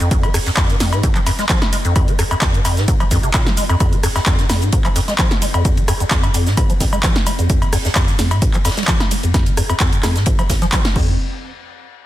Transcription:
0.00 F2, closed hi-hat, shaker
0.11 kick, closed hi-hat, ride, shaker
0.23 F3, closed hi-hat, cowbell, shaker
0.34 F2, cross-stick, open hi-hat, shaker
0.46 F2, snare, closed hi-hat, shaker
0.57 F2, kick, snare, clap, closed hi-hat, ride, cowbell, shaker
0.69 G2, snare, closed hi-hat, shaker
0.80 F2, snare, open hi-hat, ride, shaker
0.93 G#2, closed hi-hat, ride, cowbell, shaker
1.03 G#2, kick, closed hi-hat, ride, shaker
1.15 F3, clap, closed hi-hat, ride, shaker
1.26 F2, snare, open hi-hat, ride, cowbell, shaker
1.39 G#3, snare, closed hi-hat, shaker
1.49 F3, kick, snare, clap, closed hi-hat, ride, shaker
1.62 snare, closed hi-hat, cowbell, shaker
1.73 G#3, open hi-hat, ride, shaker
1.85 F2, closed hi-hat, ride, shaker
1.96 kick, closed hi-hat, ride, cowbell, shaker
2.08 F3, closed hi-hat, ride, shaker
2.19 F2, cross-stick, open hi-hat, ride, shaker
2.31 F2, closed hi-hat, cowbell, shaker
2.41 F2, kick, snare, clap, closed hi-hat, ride, shaker
2.54 G2, closed hi-hat, ride, shaker
2.65 F2, open hi-hat, ride, cowbell, shaker
2.77 G#2, snare, closed hi-hat, shaker
2.88 G#2, kick, closed hi-hat, ride, shaker
3.00 F3, closed hi-hat, cowbell, shaker
3.11 F2, kick, snare, open hi-hat, ride, shaker
3.23 C3, closed hi-hat, shaker
3.34 A#2, kick, snare, clap, closed hi-hat, ride, cowbell, shaker
3.46 G#3, snare, closed hi-hat, shaker
3.57 G#3, open hi-hat, ride, shaker
3.69 F2, closed hi-hat, cowbell, shaker
3.80 F2, kick, closed hi-hat, ride, cowbell, shaker
3.93 F3, closed hi-hat, shaker
4.03 F2, cross-stick, open hi-hat, shaker
4.16 F2, snare, closed hi-hat, cowbell, shaker
4.26 F2, kick, snare, clap, closed hi-hat, ride, shaker
4.39 G2, snare, closed hi-hat, shaker
4.49 F2, snare, open hi-hat, ride, cowbell, shaker
4.62 G#2, closed hi-hat, ride, shaker
4.72 G#2, kick, closed hi-hat, ride, shaker
4.84 F3, clap, closed hi-hat, ride, cowbell, shaker
4.96 F2, snare, open hi-hat, ride, shaker
5.08 G#3, snare, closed hi-hat, shaker
5.18 F3, kick, snare, clap, closed hi-hat, ride, cowbell, shaker
5.31 snare, closed hi-hat, shaker
5.42 G#3, open hi-hat, ride, shaker
5.54 F2, closed hi-hat, ride, cowbell, shaker
5.65 F2, kick, closed hi-hat, ride, shaker
5.77 F3, closed hi-hat, ride, shaker
5.88 F2, cross-stick, open hi-hat, ride, cowbell, shaker
6.00 F2, closed hi-hat, shaker
6.11 F2, kick, snare, clap, closed hi-hat, ride, shaker
6.23 G2, closed hi-hat, ride, cowbell, shaker
6.34 F2, open hi-hat, ride, shaker
6.46 G#2, snare, closed hi-hat, shaker
6.57 G#2, kick, closed hi-hat, ride, cowbell, shaker
6.70 F3, closed hi-hat, shaker
6.80 F2, kick, snare, open hi-hat, ride, shaker
6.93 G#3, closed hi-hat, cowbell, shaker
7.03 F3, kick, snare, clap, closed hi-hat, ride, shaker
7.16 snare, closed hi-hat, shaker
7.26 G#3, open hi-hat, ride, cowbell, shaker
7.39 F2, closed hi-hat, shaker
7.49 F2, kick, closed hi-hat, ride, shaker
7.62 F3, closed hi-hat, cowbell, shaker
7.73 F2, cross-stick, open hi-hat, shaker
7.85 F2, snare, closed hi-hat, shaker
7.95 F2, kick, snare, clap, closed hi-hat, ride, cowbell, shaker
8.08 G2, snare, closed hi-hat, shaker
8.19 F2, snare, open hi-hat, ride, shaker
8.31 G#2, closed hi-hat, ride, cowbell, shaker
8.42 G#2, kick, closed hi-hat, ride, shaker
8.53 F3, clap, closed hi-hat, ride, shaker
8.65 F2, snare, open hi-hat, ride, cowbell, shaker
8.71 snare, ride
8.77 G#3, snare, closed hi-hat, ride, shaker
8.83 snare, ride
8.88 F3, kick, snare, clap, closed hi-hat, ride, shaker
9.00 snare, closed hi-hat, cowbell, shaker
9.11 G#3, open hi-hat, ride, shaker
9.23 F2, closed hi-hat, ride, shaker
9.34 F2, kick, snare, closed hi-hat, ride, cowbell, shaker
9.46 F3, closed hi-hat, ride, shaker
9.57 F2, cross-stick, open hi-hat, ride, shaker
9.70 F2, closed hi-hat, cowbell, shaker
9.80 F2, kick, snare, clap, closed hi-hat, ride, shaker
9.92 G2, closed hi-hat, ride, shaker
10.03 F2, cross-stick, snare, clap, open hi-hat, ride, cowbell, shaker
10.16 G#2, snare, closed hi-hat, shaker
10.26 G#2, kick, closed hi-hat, ride, shaker
10.39 F3, closed hi-hat, cowbell, shaker
10.50 D#2, kick, snare, open hi-hat, ride, shaker
10.62 F3, snare, closed hi-hat, shaker
10.72 F3, kick, snare, clap, closed hi-hat, ride, cowbell, shaker
10.85 snare, closed hi-hat, ride, shaker
10.96 F2, kick, crash

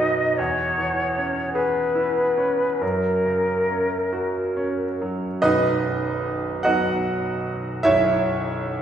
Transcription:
Already playing: B1 F#2 F#4 B4 D#5
0.00 D#4
0.37 E2 C#5
0.78 E3
1.17 C#4
1.53 G#4 B4
1.95 E4
2.37 C#4
2.81 F#2 A#4
3.25 C#3
3.70 C#4
4.13 F#4
4.57 C#4
5.02 F#3
5.42 B0 B1 D#4 B4 D#5
6.63 F#3 B3 D#4 F#4 D#5 F#5
7.83 B0 B1 E4 C#5 E5

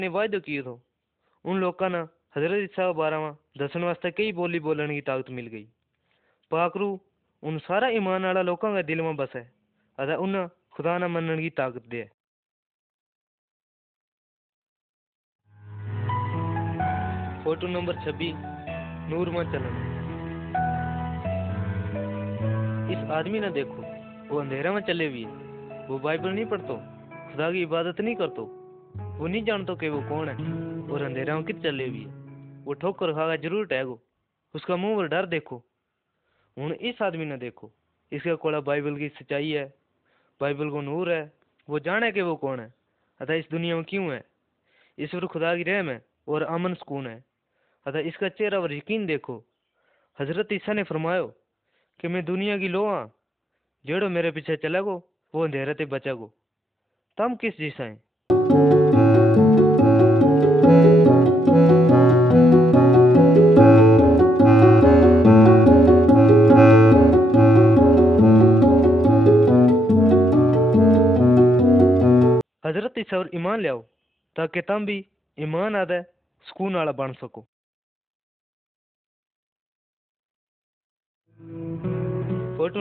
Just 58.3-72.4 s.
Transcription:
58.30 F#4
58.50 D3 C#4
58.71 F#4
58.93 A2 C#4
59.14 F#4
59.36 D3 A3
59.57 F#4
59.78 A2 C#4
59.99 F#4
60.21 D3 C#4
60.42 G#4
60.63 E3 C#4
60.84 G#4
61.06 B2 C#4
61.26 F#4
61.47 E3 C#4
61.69 F#4
61.89 B2 C#4
62.10 F#4
62.30 E3 B3
62.52 F#4
62.73 B2 C#4
62.94 F#4
63.15 E3 C#4
63.36 G#4
63.56 A2 C#4
63.77 A4
63.98 E2 C#4
64.19 F#4
64.39 A2 C#4
64.62 F#4
64.82 E2 C#4
65.02 F#4
65.24 A2 A3
65.45 F#4
65.66 E2 C#4
65.87 F#4
66.08 A2 C#4
66.28 G#4
66.50 A2 C#4
66.71 A4
66.91 E2 C#4
67.13 F#4
67.34 A2 C#4
67.55 F#4
67.76 E2 C#4
67.97 F#4
68.18 A2 A3
68.40 F#4
68.62 E2 C#4
68.83 F#4
69.05 A2 C#4
69.26 G#4
69.47 B2 B3
69.68 A4
69.89 F#2 A3
70.11 F#4
70.32 B2 D4
70.53 A4
70.74 F#2 A3
70.95 A4
71.16 B2 B3
71.37 F#4
71.59 F#2 B3
71.79 F#4
72.01 B2 B3
72.21 A4

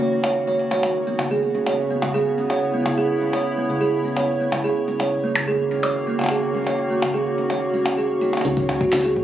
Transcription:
Already playing: D#3 A#3 F#4 C#5
0.24 C#5, percussion blips
0.47 C#5
0.71 C#5, percussion blips
0.83 C#3 C#5, percussion blips
1.07 B3
1.19 C#3 B3, percussion blips
1.31 G#4
1.42 C#5
1.55 C#4
1.66 C#5, percussion blips
1.86 E4
1.90 B3
2.02 C#3, percussion blips
2.14 G#4
2.38 C#4
2.50 C#5, percussion blips
2.74 B3
2.86 C#3, percussion blips
2.98 G#4
3.22 C#4
3.33 C#5, percussion blips
3.57 B3
3.69 C#3
3.81 G#4
4.05 C#4
4.17 C#5, percussion blips
4.41 B3
4.52 C#3, percussion blips
4.64 D#3 G#4
4.73 A#3
4.88 C#4
5.00 C#5, percussion blips
5.24 A#3
5.32 C#3 F#4, percussion blips
5.48 G#4
5.71 C#4
5.83 C#5, percussion blips
6.07 A#3
6.19 C#3, percussion blips
6.21 percussion blips
6.24 percussion blips
6.26 percussion blips
6.29 G#4, percussion blips
6.55 C#4
6.67 C#5, percussion blips
6.90 A#3
7.02 C#3, percussion blips
7.14 G#4
7.38 C#4
7.50 C#5, percussion blips
7.74 C#4
7.86 C#4, percussion blips
7.98 G#4
8.21 D#4
8.33 percussion blips
8.37 percussion blips
8.41 C#2 C#3 C#4, closed hi-hat, percussion blips
8.57 B3, kick, closed hi-hat
8.69 percussion blips
8.81 F#4, kick, closed hi-hat
8.93 C#2, snare, closed hi-hat, percussion blips
9.05 E4 G#4, closed hi-hat
9.16 kick

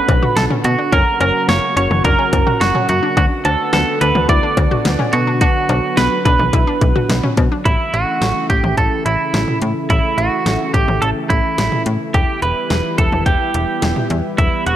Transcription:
Already playing: D3 A3 B3 C#4 F#4 B4
0.09 B1, kick, closed hi-hat, cowbell
0.23 F#4, mid tom
0.36 B1 A4, snare, closed hi-hat
0.50 C#4, mid tom
0.64 B2 F#4, closed hi-hat
0.79 D4
0.92 F#1 C#3 F#3 A#3 C#4 A#4, kick, closed hi-hat
1.20 F#1 C#4 A#4, closed hi-hat, cowbell
1.49 F#1 A#3 C#5, snare, closed hi-hat
1.76 F#1 C#4 C#5, closed hi-hat
1.91 F#1, mid tom
2.04 F#1 D4 A#4, kick, closed hi-hat
2.19 C#4
2.33 F#1, kick, closed hi-hat, cowbell
2.47 F#4, mid tom
2.61 F#1 F#4, snare, closed hi-hat
2.75 C#4, mid tom
2.89 F#2 F#4, closed hi-hat
3.03 D4
3.17 D2 D3 A3 B3 D4 F#4, kick, closed hi-hat
3.45 D2 D4 A4, closed hi-hat, cowbell
3.73 D2 B3 A4, snare, closed hi-hat
4.01 D2 D4 B4, closed hi-hat
4.15 D2, mid tom
4.29 D2 E4 D5, kick, closed hi-hat
4.43 D4
4.57 D2, kick, closed hi-hat, cowbell
4.71 F#4, mid tom
4.85 D2, snare, closed hi-hat
4.99 C#4, mid tom
5.13 B2 F#3 F#4, closed hi-hat
5.27 D4
5.41 D4 F#4, kick, closed hi-hat
5.69 B1 D4, closed hi-hat, cowbell
5.97 B1 B3 B4, snare, closed hi-hat
6.25 B1 D4 B4, kick, closed hi-hat
6.39 B1, mid tom
6.53 B1 E4, kick, closed hi-hat
6.67 D4
6.81 B1, kick, closed hi-hat
6.96 F#4, mid tom
7.09 B1, snare, closed hi-hat
7.23 C#4, mid tom
7.37 B2, kick, closed hi-hat, cowbell
7.52 D4
7.65 A1 C#3 E3 A3 E4, kick, closed hi-hat
7.94 A1 F#4, closed hi-hat
8.21 A1, snare, closed hi-hat
8.50 A1 G4, kick, closed hi-hat
8.64 A1, mid tom
8.77 A1 A4, kick, closed hi-hat
9.06 A1 E4, closed hi-hat
9.34 A1, snare, closed hi-hat
9.48 mid tom
9.62 A2, closed hi-hat
9.90 A1 E4, kick, closed hi-hat
10.18 A1 F#4, closed hi-hat
10.46 A1, snare, closed hi-hat
10.74 A1 G4, kick, closed hi-hat
10.88 A1, mid tom
11.02 A1 A4, closed hi-hat
11.30 A1 E4, kick, closed hi-hat
11.58 A1, snare, closed hi-hat
11.72 mid tom
11.86 A2, closed hi-hat
12.14 E1 G3 B3 E4 G4, kick, closed hi-hat
12.42 E1 B4, closed hi-hat
12.70 E1, snare, closed hi-hat
12.98 E1 A4, kick, closed hi-hat
13.12 E1, mid tom
13.26 E1 G4, kick, closed hi-hat
13.54 E1, closed hi-hat
13.82 E1, snare, closed hi-hat
13.96 mid tom
14.10 E2, closed hi-hat
14.38 E1 E4, kick, closed hi-hat
14.66 E1 F#4, closed hi-hat

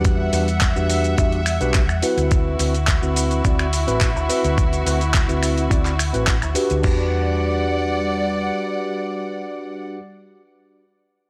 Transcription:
Already playing: E2 G3 D4 F#4 G4 B4 F#5
0.05 E5, kick, closed hi-hat, shaker
0.32 E2 D4 F#4 G4 B4, open hi-hat, shaker
0.48 closed hi-hat, shaker
0.61 kick, clap, closed hi-hat, shaker
0.76 E2 D4 F#4 G4 B4, shaker
0.90 open hi-hat, shaker
1.04 closed hi-hat, shaker
1.17 E2 D4 F#4 G4 E5, kick, closed hi-hat, shaker
1.32 closed hi-hat
1.46 finger snap, open hi-hat, shaker
1.60 B1 D4 F#4 G4 B4, closed hi-hat, shaker
1.74 kick, clap, closed hi-hat, shaker
1.89 E2, finger snap, shaker
2.02 C4 E4 F#4 B4, open hi-hat, shaker
2.17 D2, closed hi-hat, shaker
2.31 E4 F#4, kick, closed hi-hat, shaker
2.59 D2 C4 E4 F#4 B4, open hi-hat, shaker
2.74 closed hi-hat, shaker
2.87 kick, clap, closed hi-hat, shaker
3.02 D2 C4 E4 F#4 B4, shaker
3.16 open hi-hat, shaker
3.31 closed hi-hat, shaker
3.44 D2 C4 E4 F#4 D5, kick, closed hi-hat, shaker
3.59 finger snap, closed hi-hat
3.73 open hi-hat, shaker
3.87 A1 C4 E4 F#4 B4, closed hi-hat, shaker
4.01 kick, clap, closed hi-hat, shaker
4.16 D2, shaker
4.29 C4 E4 F#4 B4, open hi-hat, shaker
4.44 D2, closed hi-hat, shaker
4.58 kick, closed hi-hat, shaker
4.73 closed hi-hat, shaker
4.85 D2 C4 E4 F#4 B4, open hi-hat, shaker
5.01 closed hi-hat, shaker
5.14 kick, clap, closed hi-hat, shaker
5.28 D2 C4 E4 F#4 B4, closed hi-hat, shaker
5.43 finger snap, open hi-hat, shaker
5.58 closed hi-hat, shaker
5.70 D2 C4 E4 F#4 D5, kick, closed hi-hat, shaker
5.85 clap, closed hi-hat, shaker
5.99 finger snap, open hi-hat, shaker
6.13 A1 C4 E4 F#4 B4, closed hi-hat, shaker
6.27 kick, clap, closed hi-hat, shaker
6.42 D2, finger snap, closed hi-hat, shaker
6.54 D4 F#4 G4 B4, open hi-hat, shaker
6.70 D2, closed hi-hat, shaker
6.82 E2 G3 D4 F#4 G4 B4 D5 F#5, kick, crash

